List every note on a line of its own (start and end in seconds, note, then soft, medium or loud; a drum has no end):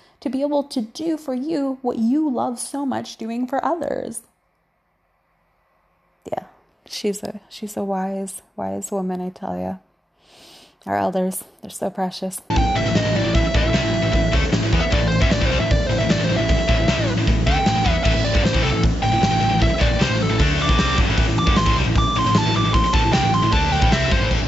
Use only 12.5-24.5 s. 12.50 12.65 A1 medium
12.50 12.62 A2 medium
12.50 12.62 E3 medium
12.56 12.76 G5 medium
12.56 kick loud
12.56 open hi-hat medium
12.75 12.84 A1 medium
12.75 12.84 A2 medium
12.75 12.85 E3 medium
12.75 12.96 E5 medium
12.75 open hi-hat medium
12.85 12.94 A1 medium
12.85 12.95 A2 medium
12.85 12.95 E3 medium
12.85 snare soft
12.95 13.04 A1 medium
12.95 13.04 A2 medium
12.95 13.04 E3 medium
12.95 13.15 D#5 medium
12.95 snare loud
12.95 open hi-hat medium
13.05 13.14 A1 medium
13.05 13.15 A2 medium
13.05 13.15 E3 medium
13.15 13.24 A1 medium
13.15 13.23 A2 medium
13.15 13.24 E3 medium
13.15 13.34 D5 medium
13.15 open hi-hat medium
13.24 13.34 A1 medium
13.24 13.33 A2 medium
13.24 13.34 E3 medium
13.34 13.43 A1 medium
13.34 13.44 A2 medium
13.34 13.45 E3 medium
13.34 13.54 E5 medium
13.34 kick medium
13.34 open hi-hat medium
13.45 muted distorted electric guitar stroke medium
13.54 13.63 A1 medium
13.54 13.62 A2 medium
13.54 13.63 E3 medium
13.54 14.32 E5 medium
13.54 kick loud
13.54 open hi-hat medium
13.64 13.73 A1 medium
13.64 13.73 A2 medium
13.64 13.74 E3 medium
13.73 13.83 C2 medium
13.73 13.82 C3 medium
13.73 13.82 G3 loud
13.73 snare loud
13.73 open hi-hat medium
13.83 14.02 A1 medium
13.83 13.99 A2 medium
13.83 13.99 E3 medium
13.94 open hi-hat medium
14.02 14.12 A1 medium
14.02 14.11 A2 medium
14.02 14.11 E3 medium
14.12 14.32 A1 medium
14.12 14.28 A2 medium
14.12 14.29 E3 medium
14.12 kick medium
14.12 open hi-hat medium
14.32 14.42 D2 medium
14.32 14.42 D3 medium
14.32 14.42 A3 medium
14.32 kick loud
14.32 open hi-hat medium
14.42 muted distorted electric guitar stroke medium
14.42 muted picked electric bass stroke soft
14.42 snare soft
14.52 14.61 A1 medium
14.52 14.62 A2 medium
14.52 14.62 E3 medium
14.52 snare loud
14.52 open hi-hat medium
14.62 14.71 A1 medium
14.62 14.72 A2 medium
14.62 14.71 E3 medium
14.72 14.80 E2 medium
14.72 14.81 E3 medium
14.72 14.82 B3 medium
14.72 kick loud
14.72 open hi-hat medium
14.81 14.92 E5 loud
14.81 muted picked electric bass stroke soft
14.81 muted distorted electric guitar stroke medium
14.91 15.00 A1 medium
14.91 15.00 A2 medium
14.91 15.00 E3 medium
14.91 15.06 D5 medium
14.91 kick loud
14.91 open hi-hat medium
15.01 15.19 A1 medium
15.01 15.17 A2 medium
15.01 15.17 E3 medium
15.08 15.19 C5 medium
15.12 open hi-hat medium
15.21 15.30 G1 medium
15.21 15.30 G2 medium
15.21 15.31 D3 loud
15.21 15.32 E5 medium
15.21 kick loud
15.30 15.40 A1 medium
15.30 15.39 A2 medium
15.30 15.40 E3 medium
15.30 15.46 D5 medium
15.30 snare loud
15.30 open hi-hat medium
15.41 15.49 A1 loud
15.41 15.49 A2 medium
15.41 15.50 E3 medium
15.41 kick loud
15.46 15.58 C5 medium
15.50 15.59 C2 medium
15.50 15.59 C3 medium
15.50 15.60 G3 medium
15.50 open hi-hat soft
15.60 15.78 A1 medium
15.60 15.76 A2 medium
15.60 15.76 E3 medium
15.60 15.71 E5 medium
15.71 15.87 D5 medium
15.71 kick loud
15.71 open hi-hat medium
15.87 15.98 A1 medium
15.87 15.99 A2 medium
15.87 16.00 E3 medium
15.87 15.98 C5 medium
15.87 open hi-hat medium
15.98 16.08 A1 medium
15.98 16.08 A2 medium
15.98 16.09 E3 medium
15.98 16.10 E5 medium
16.09 16.18 A1 medium
16.09 16.18 A2 medium
16.09 16.19 E3 medium
16.09 16.24 D5 medium
16.09 snare loud
16.09 open hi-hat medium
16.19 16.28 A1 medium
16.19 16.28 A2 medium
16.19 16.28 E3 medium
16.24 16.36 C5 medium
16.29 16.38 A1 medium
16.29 16.37 A2 medium
16.29 16.37 E3 medium
16.29 open hi-hat soft
16.36 16.48 A1 medium
16.36 16.48 A2 medium
16.36 16.48 E3 medium
16.36 17.12 E5 medium
16.49 16.58 A1 medium
16.49 16.57 A2 medium
16.49 16.58 E3 medium
16.49 kick medium
16.49 open hi-hat medium
16.58 muted distorted electric guitar stroke medium
16.58 snare soft
16.68 16.77 A1 medium
16.68 16.77 A2 medium
16.68 16.77 E3 loud
16.68 kick loud
16.68 open hi-hat medium
16.78 16.87 A1 medium
16.78 16.87 A2 medium
16.78 16.88 E3 medium
16.87 16.96 C2 medium
16.87 16.97 C3 medium
16.87 16.98 G3 loud
16.87 snare loud
16.87 open hi-hat medium
16.97 17.16 A1 medium
16.97 17.13 A2 medium
16.97 17.13 E3 medium
17.08 open hi-hat medium
17.16 17.26 A1 medium
17.16 17.26 A2 medium
17.16 17.27 E3 medium
17.27 17.45 A1 medium
17.27 17.43 A2 medium
17.27 17.43 E3 medium
17.27 kick medium
17.27 open hi-hat medium
17.47 17.55 D2 medium
17.47 17.56 D3 medium
17.47 17.56 A3 medium
17.47 17.91 G5 loud
17.47 kick loud
17.47 open hi-hat medium
17.57 muted picked electric bass stroke soft
17.57 muted distorted electric guitar stroke medium
17.66 17.75 A1 medium
17.66 17.74 A2 medium
17.66 17.75 E3 medium
17.66 snare loud
17.66 open hi-hat medium
17.76 17.85 A1 medium
17.76 17.84 A2 medium
17.76 17.83 E3 medium
17.85 17.95 E2 medium
17.85 17.94 E3 medium
17.85 17.94 B3 medium
17.85 kick medium
17.85 open hi-hat medium
17.91 18.03 E5 loud
17.91 muted distorted electric guitar stroke medium
17.96 muted picked electric bass stroke soft
18.04 18.14 A1 medium
18.04 18.13 A2 medium
18.04 18.13 E3 medium
18.04 18.23 E5 medium
18.04 kick loud
18.04 crash loud
18.14 18.33 A1 medium
18.14 18.30 A2 medium
18.14 18.30 E3 medium
18.24 18.44 D5 medium
18.24 open hi-hat medium
18.33 18.43 G1 medium
18.33 18.43 G2 medium
18.33 18.43 D3 loud
18.33 kick loud
18.43 18.53 A1 medium
18.43 18.52 A2 medium
18.43 18.53 E3 medium
18.43 18.63 C5 medium
18.43 snare loud
18.43 open hi-hat medium
18.53 18.62 A1 medium
18.53 18.62 A2 medium
18.53 18.63 E3 medium
18.53 kick loud
18.63 18.72 C2 medium
18.63 18.72 C3 medium
18.63 18.72 G3 loud
18.63 18.82 A4 medium
18.63 open hi-hat medium
18.72 18.91 A1 medium
18.72 18.88 A2 medium
18.72 18.88 E3 medium
18.84 kick loud
18.84 open hi-hat medium
19.02 19.11 A1 medium
19.02 19.10 A2 medium
19.02 19.11 E3 medium
19.02 19.59 G5 medium
19.02 open hi-hat medium
19.12 19.21 A1 medium
19.12 19.19 A2 medium
19.12 19.20 E3 medium
19.21 19.30 A1 medium
19.21 19.29 A2 medium
19.21 19.30 E3 medium
19.21 snare loud
19.21 open hi-hat medium
19.31 19.40 A1 medium
19.31 19.39 A2 medium
19.31 19.39 E3 medium
19.40 19.49 A1 medium
19.40 19.48 A2 medium
19.40 19.49 E3 medium
19.40 open hi-hat soft
19.49 19.59 A1 medium
19.49 19.58 A2 medium
19.49 19.59 E3 medium
19.59 19.70 A1 medium
19.59 19.69 A2 medium
19.59 19.70 E3 medium
19.59 19.81 E5 medium
19.59 kick medium
19.59 open hi-hat medium
19.70 muted distorted electric guitar stroke medium
19.79 19.89 A1 medium
19.79 19.87 A2 medium
19.79 19.88 E3 medium
19.79 20.00 D5 medium
19.79 kick loud
19.79 open hi-hat medium
19.89 19.99 A1 medium
19.89 19.99 A2 medium
19.89 19.99 E3 medium
19.99 20.09 C2 loud
19.99 20.09 C3 medium
19.99 20.09 G3 loud
19.99 20.22 C5 medium
19.99 snare loud
19.99 open hi-hat medium
20.09 20.28 A1 medium
20.09 20.26 A2 medium
20.09 20.26 E3 medium
20.21 20.40 A4 loud
20.21 open hi-hat medium
20.29 20.38 A1 medium
20.29 20.39 A2 medium
20.29 20.40 E3 medium
20.39 20.67 D2 medium
20.39 20.68 D3 medium
20.39 20.68 A3 loud
20.39 20.69 D4 loud
20.39 kick loud
20.39 open hi-hat medium
20.60 20.98 D6 medium
20.60 open hi-hat medium
20.68 20.77 A1 loud
20.68 20.77 A2 loud
20.68 20.78 E3 medium
20.68 kick loud
20.68 snare soft
20.78 20.96 C2 medium
20.78 20.97 C3 medium
20.78 20.97 G3 loud
20.78 20.98 C4 medium
20.78 snare loud
20.78 open hi-hat medium
20.97 21.07 G1 loud
20.97 21.07 G2 medium
20.97 21.06 D3 loud
20.97 kick loud
20.97 open hi-hat medium
21.06 21.17 A1 medium
21.06 21.16 A2 medium
21.06 21.17 E3 medium
21.18 21.27 A1 medium
21.18 21.26 A2 medium
21.18 21.26 E3 loud
21.18 kick loud
21.18 open hi-hat medium
21.27 21.45 A1 medium
21.27 21.43 A2 medium
21.27 21.43 E3 medium
21.27 snare soft
21.37 21.57 D6 loud
21.37 open hi-hat medium
21.46 21.56 G1 medium
21.46 21.56 G2 loud
21.46 21.56 D3 medium
21.46 kick loud
21.56 21.66 A1 medium
21.56 21.64 A2 medium
21.56 21.65 E3 medium
21.56 21.76 C6 medium
21.56 snare loud
21.56 open hi-hat medium
21.66 21.76 A1 loud
21.66 21.75 A2 medium
21.66 21.75 E3 loud
21.66 kick loud
21.76 21.85 C2 loud
21.76 21.85 C3 medium
21.76 21.86 G3 loud
21.76 open hi-hat medium
21.86 22.04 A1 medium
21.86 22.02 A2 medium
21.86 22.02 E3 medium
21.96 22.18 D6 medium
21.96 kick loud
21.96 open hi-hat medium
22.15 22.24 A1 medium
22.15 22.25 A2 medium
22.15 22.25 E3 medium
22.15 22.38 C6 medium
22.15 open hi-hat medium
22.25 22.34 A1 medium
22.25 22.33 A2 medium
22.25 22.34 E3 medium
22.25 snare soft
22.35 22.44 A1 medium
22.35 22.44 A2 medium
22.35 22.45 E3 medium
22.35 22.55 A5 medium
22.35 snare loud
22.35 open hi-hat medium
22.45 22.54 A1 medium
22.45 22.54 A2 medium
22.45 22.55 E3 medium
22.54 22.64 A1 medium
22.54 22.63 A2 medium
22.54 22.64 E3 medium
22.54 22.74 D6 loud
22.54 open hi-hat medium
22.64 22.74 A1 medium
22.64 22.73 A2 medium
22.64 22.73 E3 medium
22.74 22.83 A1 medium
22.74 22.83 A2 medium
22.74 22.84 E3 medium
22.74 22.93 C6 medium
22.74 kick medium
22.74 open hi-hat medium
22.84 muted distorted electric guitar stroke medium
22.84 snare soft
22.93 23.02 A1 loud
22.93 23.02 A2 medium
22.93 23.03 E3 medium
22.93 23.12 A5 loud
22.93 kick loud
22.93 open hi-hat medium
23.04 23.12 A1 medium
23.04 23.12 A2 medium
23.04 23.13 E3 medium
23.13 23.22 C2 loud
23.13 23.22 C3 medium
23.13 23.22 G3 loud
23.13 23.32 G5 medium
23.13 snare loud
23.13 open hi-hat medium
23.23 23.41 A1 medium
23.23 23.38 A2 medium
23.23 23.39 E3 medium
23.34 23.52 C6 medium
23.34 open hi-hat medium
23.43 23.51 A1 medium
23.43 23.51 A2 medium
23.43 23.52 E3 medium
23.52 23.79 D2 loud
23.52 23.81 D3 medium
23.52 23.81 A3 loud
23.52 23.81 D4 loud
23.52 23.72 A5 medium
23.52 kick loud
23.52 open hi-hat medium
23.72 23.91 G5 loud
23.72 open hi-hat medium
23.82 23.91 A1 loud
23.82 23.91 A2 medium
23.82 23.91 E3 medium
23.82 kick loud
23.91 24.09 C2 loud
23.91 24.10 C3 medium
23.91 24.11 G3 medium
23.91 24.11 C4 medium
23.91 24.11 E5 medium
23.91 snare loud
23.91 open hi-hat medium
24.11 24.20 G1 medium
24.11 24.20 G2 loud
24.11 24.20 D3 loud
24.11 24.30 C5 loud
24.11 kick loud
24.11 open hi-hat medium
24.21 24.30 A1 medium
24.21 24.29 A2 medium
24.21 24.30 E3 medium
24.30 24.40 A1 medium
24.30 24.39 A2 medium
24.30 24.40 E3 medium
24.30 kick medium
24.30 crash medium
24.40 24.47 A1 medium
24.40 24.47 A2 medium
24.40 24.47 E3 medium